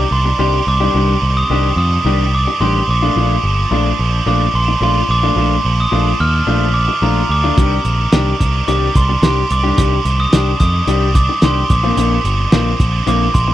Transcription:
Already playing: distorted electric guitar C3 D#3 G3 D4, glockenspiel D6
0.11 picked electric bass C2, distorted electric guitar D4, glockenspiel C6
0.25 muted clean electric guitar stroke
0.39 picked electric bass C2, clean electric guitar D#3 G3 D4 G4, distorted electric guitar G4, glockenspiel C6
0.67 picked electric bass C2, distorted electric guitar D4, glockenspiel D6
0.80 clean electric guitar D#3 G3 D4 G4
0.94 picked electric bass C2, distorted electric guitar C3, clean electric guitar D#3 G3 D4 G4
1.22 picked electric bass C2, distorted electric guitar D#3
1.37 glockenspiel D#6
1.50 picked electric bass C2, clean electric guitar D#3 G3 D4 G4, distorted electric guitar D4
1.76 picked electric bass F2, distorted electric guitar D#3, glockenspiel D#6
2.05 picked electric bass C2, clean electric guitar D#3 G3 D4 G4, distorted electric guitar G3
2.34 distorted electric guitar D4, glockenspiel D6
2.47 muted clean electric guitar stroke
2.60 picked electric bass A1, clean electric guitar D#3 G3 D4 G4, distorted electric guitar G4, glockenspiel C6
2.88 picked electric bass A#1, distorted electric guitar A#2, glockenspiel D6
3.02 clean electric guitar F3 A3 D4 F4
3.16 picked electric bass A#1, distorted electric guitar A#2, clean electric guitar F3 A3 D4 F4
3.43 picked electric bass G1, distorted electric guitar F3
3.71 picked electric bass A#1, clean electric guitar F3 A3 D4 F4, distorted electric guitar D4
3.99 picked electric bass A#1, distorted electric guitar F3
4.26 picked electric bass A#1, clean electric guitar F3 A3 D4 F4, distorted electric guitar A3, glockenspiel D6
4.54 picked electric bass A#1, distorted electric guitar D4, glockenspiel C6
4.68 muted clean electric guitar stroke
4.81 picked electric bass A#1, clean electric guitar F3 A3 D4 F4, distorted electric guitar F4, glockenspiel C6
5.09 picked electric bass A#1, distorted electric guitar D4, glockenspiel D6
5.23 clean electric guitar F3 A3 D4 F4
5.36 picked electric bass A#1, distorted electric guitar A#2, clean electric guitar F3 A3 D4 F4
5.65 picked electric bass A#1, distorted electric guitar F3
5.80 glockenspiel D#6
5.92 picked electric bass A#1, clean electric guitar F3 A3 D4 F4, distorted electric guitar D4
6.20 picked electric bass D#2, distorted electric guitar F3, glockenspiel F6
6.47 picked electric bass A#1, clean electric guitar F3 A3 D4 F4, distorted electric guitar A3
6.74 distorted electric guitar D4, glockenspiel D6
6.88 muted clean electric guitar stroke
7.02 picked electric bass A#1, clean electric guitar F3 A3 D4 F4, distorted electric guitar F4, glockenspiel A#5
7.29 picked electric bass D2, distorted electric guitar D4, glockenspiel D6
7.44 clean electric guitar F3 A3 D4 F4
7.57 picked electric bass C2, distorted electric guitar C3, clean electric guitar D#3 G3 D4 G4, kick, closed hi-hat
7.85 picked electric bass A#1, distorted electric guitar D#3, closed hi-hat
8.12 picked electric bass C2, clean electric guitar D#3 G3 D4 G4, distorted electric guitar D4, snare, closed hi-hat
8.40 picked electric bass C2, distorted electric guitar D#3, kick, closed hi-hat
8.68 picked electric bass C2, clean electric guitar D#3 G3 D4 G4, distorted electric guitar G3, glockenspiel D6, closed hi-hat
8.95 picked electric bass C2, distorted electric guitar D4, glockenspiel C6, kick, closed hi-hat
9.09 muted clean electric guitar stroke
9.22 picked electric bass C2, clean electric guitar D#3 G3 D4 G4, distorted electric guitar G4, glockenspiel C6, snare, closed hi-hat
9.50 picked electric bass C2, distorted electric guitar D4, glockenspiel D6, closed hi-hat
9.63 clean electric guitar D#3 G3 D4 G4
9.77 picked electric bass C2, distorted electric guitar C3, clean electric guitar D#3 G3 D4 G4, kick, closed hi-hat
10.05 picked electric bass C2, distorted electric guitar D#3, closed hi-hat
10.20 glockenspiel D#6
10.33 picked electric bass C2, clean electric guitar D#3 G3 D4 G4, distorted electric guitar D4, snare, closed hi-hat
10.60 picked electric bass F2, distorted electric guitar D#3, glockenspiel D#6, kick, closed hi-hat
10.87 picked electric bass C2, clean electric guitar D#3 G3 D4 G4, distorted electric guitar G3, closed hi-hat
11.15 distorted electric guitar D4, glockenspiel D6, kick, closed hi-hat
11.29 muted clean electric guitar stroke
11.42 picked electric bass C2, clean electric guitar D#3 G3 D4 G4, distorted electric guitar G4, glockenspiel C6, snare, closed hi-hat
11.70 picked electric bass A#1, distorted electric guitar A#2, glockenspiel D6, kick, closed hi-hat
11.84 clean electric guitar D3 A#3 C4 F4
11.97 picked electric bass A#1, distorted electric guitar A#2, clean electric guitar D3 A#3 C4 F4, closed hi-hat
12.24 picked electric bass G1, distorted electric guitar D3, closed hi-hat
12.52 picked electric bass A#1, clean electric guitar D3 A#3 C4 F4, distorted electric guitar C4, snare, closed hi-hat
12.80 picked electric bass A#1, distorted electric guitar D3, kick, closed hi-hat
13.07 picked electric bass A#1, clean electric guitar D3 A#3 C4 F4, distorted electric guitar A#3, glockenspiel D6, closed hi-hat
13.34 picked electric bass A#1, distorted electric guitar C4, glockenspiel C6, kick, closed hi-hat
13.48 muted clean electric guitar stroke

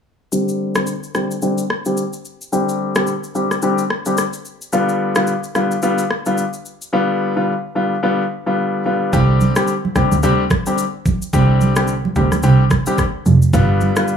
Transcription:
0.32 grand piano D3 G3 C4 G4, shaker
0.48 shaker
0.75 grand piano D3 G3 C4 G4, cross-stick, shaker
0.87 shaker
1.03 shaker
1.15 grand piano D3 G3 C4 G4, cross-stick, shaker
1.31 shaker
1.42 grand piano D3 G3 C4 G4, shaker
1.58 shaker
1.70 cross-stick
1.85 grand piano D3 G3 C4 G4, shaker
1.97 shaker
2.13 shaker
2.25 shaker
2.41 shaker
2.52 grand piano D3 G3 C4 G4, shaker
2.69 shaker
2.95 grand piano D3 G3 C4 G4, cross-stick, shaker
3.07 shaker
3.24 shaker
3.35 grand piano D3 G3 C4 G4, shaker
3.51 cross-stick, shaker
3.62 grand piano D3 G3 C4 G4, shaker
3.78 shaker
3.90 cross-stick
4.06 grand piano D3 G3 C4 G4, shaker
4.17 cross-stick, shaker
4.33 shaker
4.45 shaker
4.61 shaker
4.73 grand piano D3 G3 B3 F4, shaker
4.89 shaker
5.15 grand piano D3 G3 B3 F4, cross-stick, shaker
5.27 shaker
5.44 shaker
5.55 grand piano D3 G3 B3 F4, cross-stick, shaker
5.71 shaker
5.82 grand piano D3 G3 B3 F4, shaker
5.98 shaker
6.11 cross-stick
6.26 grand piano D3 G3 B3 F4, shaker
6.38 shaker
6.53 shaker
6.65 shaker
6.82 shaker
6.93 grand piano D3 G3 B3 F4
7.36 grand piano D3 G3 B3 F4
7.75 grand piano D3 G3 B3 F4
8.03 grand piano D3 G3 B3 F4
8.46 grand piano D3 G3 B3 F4
8.85 grand piano D3 G3 B3 F4
9.13 double bass C2, grand piano D3 G3 C4 G4, kick, low conga, shaker
9.41 high conga, shaker
9.56 grand piano D3 G3 C4 G4, cross-stick, shaker
9.67 shaker
9.85 high conga
9.95 grand piano D3 G3 C4 G4, kick, cross-stick, low conga, shaker
10.12 double bass D2, high conga, shaker
10.23 grand piano D3 G3 C4 G4, low conga, shaker
10.50 kick, cross-stick, high conga, shaker
10.66 grand piano D3 G3 C4 G4, shaker
10.78 shaker
11.06 kick, high conga, shaker
11.22 shaker
11.33 double bass C2, grand piano D3 G3 C4 G4, kick, low conga, shaker
11.61 high conga, shaker
11.76 grand piano D3 G3 C4 G4, cross-stick, shaker
11.87 shaker
12.05 high conga
12.16 double bass D2, grand piano D3 G3 C4 G4, kick, low conga, shaker
12.32 cross-stick, high conga, shaker
12.43 double bass C2, grand piano D3 G3 C4 G4, low conga, shaker
12.70 kick, cross-stick, high conga, shaker
12.86 grand piano D3 G3 C4 G4, shaker
12.98 kick, cross-stick, shaker
13.26 double bass F1, high conga, shaker
13.42 shaker
13.53 double bass G1, grand piano D3 G3 B3 F4, kick, low conga, shaker
13.81 high conga, shaker
13.96 grand piano D3 G3 B3 F4, cross-stick, shaker
14.08 shaker

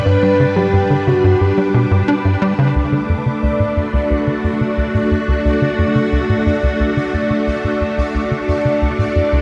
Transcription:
Already playing: synth drone G2, string machine G3 D4 B4
0.05 analog synth bass G2, soft synth lead B4
0.23 analog synth bass G3
0.40 analog synth bass C#3
0.56 analog synth bass F#3, soft synth lead G4
0.73 analog synth bass G2
0.90 analog synth bass D3
1.07 analog synth bass C#3, soft synth lead F#4
1.24 analog synth bass G2
1.40 analog synth bass G2, soft synth lead G4
1.58 analog synth bass G3
1.74 analog synth bass B2
1.91 analog synth bass G2
2.08 analog synth bass D4
2.25 analog synth bass G2
2.42 analog synth bass G3
2.59 analog synth bass C#3
2.75 analog synth bass D2, string machine A3, synth texture D5
2.92 analog synth bass D3
3.09 analog synth bass F#2
3.26 analog synth bass C#3
3.43 analog synth bass D2
3.60 analog synth bass A2, string machine F#4
3.77 analog synth bass F#2
3.93 analog synth bass D2
4.10 analog synth bass D2
4.27 analog synth bass D3
4.44 analog synth bass F#2
4.61 analog synth bass C#3
4.77 analog synth bass D2
4.94 analog synth bass A2
5.11 analog synth bass F#2
5.28 analog synth bass D2
5.45 analog synth bass D2
5.62 analog synth bass D3
5.78 analog synth bass F#2
5.95 analog synth bass C#3
6.12 analog synth bass D2
6.29 analog synth bass A2
6.46 analog synth bass F#2
6.63 analog synth bass D2
6.80 analog synth bass D2
6.97 analog synth bass D3
7.14 analog synth bass F#2
7.30 analog synth bass C#3
7.47 analog synth bass D2
7.64 analog synth bass A2
7.81 analog synth bass F#2
7.98 analog synth bass D2
8.14 analog synth bass D2
8.31 analog synth bass D3
8.48 analog synth bass F#2
8.65 analog synth bass C#3
8.82 analog synth bass D2
8.99 analog synth bass A2
9.14 analog synth bass F#2, string machine E4
9.32 analog synth bass D2

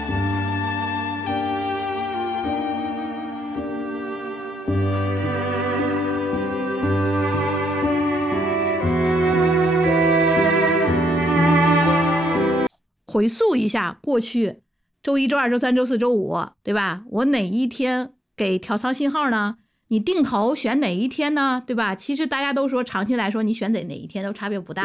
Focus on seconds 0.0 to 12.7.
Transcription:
Already playing: grand piano D2 A3 D4 D5
0.06 grand piano G2, viola D4, violin A5
0.11 cello A#3
1.27 grand piano A#3 D4 D5, cello A#3, viola G4, violin G5
2.15 viola F4
2.44 grand piano A#3 D4 D5, viola D#4
3.29 viola D4
3.55 grand piano A#3 D4 D5, viola G4
4.66 grand piano G2, cello B3, viola G4, violin D5
5.22 grand piano D3, viola G4
5.78 grand piano D4 D5, violin B4
6.32 grand piano G3, cello C4
6.83 grand piano G2, cello D4, violin B4
7.34 grand piano D3
7.82 grand piano D4 D5, viola F#4, violin D5
8.30 grand piano G3, cello E4, violin D5
8.81 grand piano E2, viola E4, cello F#4, violin C5
9.31 grand piano E3, violin B4
9.83 cello E4, grand piano E4 C5, viola G4
10.37 grand piano G3
10.82 cello D4, viola F#4, violin A4
10.87 grand piano E2
11.36 grand piano E3
11.82 viola E4, grand piano E4 C5, violin G4
12.29 violin B4
12.35 grand piano G3, cello C4

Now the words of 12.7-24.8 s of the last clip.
回溯一下过去周一周二周三周四周五，对吧？我哪一天给调仓信号呢？你定投选哪一天呢？对吧？其实大家都说长期来说，你选哪哪一天都差别不大。